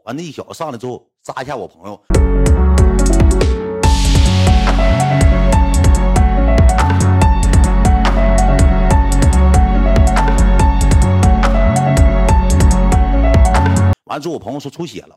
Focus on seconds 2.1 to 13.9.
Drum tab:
CC |------------------------------------------------|x-----------------------------------------------|------------------------------------------------|------------------------------------------------|
HH |x--------x--------x-----x-x-x----x--------------|x-----x--x--x-----x--------------x-----x--------|x-----x--x--x-----x--------------x--x-----x-----|x-----x--x--x-----x--------------x-----x--------|
CP |------------------------------------------------|------------------------x-----------------------|------------------------------------x-----------|------------------------x-----------------------|
SD |------------------------------------o-----------|------------------------------------------------|---------------------------------------r--------|------------------------------------------------|
BD |o--------o--------o-----------o-----o-----------|o--------o--------o--------------------o--------|o--------o--------o-----------o-----------------|o--------o--------o--------------------o--------|

CC |------------------------------------------------|------------------------------------------------|------------------------------------------------|
HH |x-----x--x--x-----x--------------x--x-----x-----|x-----x--x--x-----x--------------x-----x--------|x-----x--x--x-----x--------------x--x-----x-----|
CP |------------------------------------x-----------|------------------------x-----------------------|------------------------------------x-----------|
SD |---------------------------------------r--------|------------------------------------------------|---------------------------------------r--------|
BD |o--------o--------o-----------o-----------------|o--------o--------o--------------------o--------|o--------o--------o-----------o-----------------|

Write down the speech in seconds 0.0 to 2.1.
完那一小子上来之后扎一下我朋友。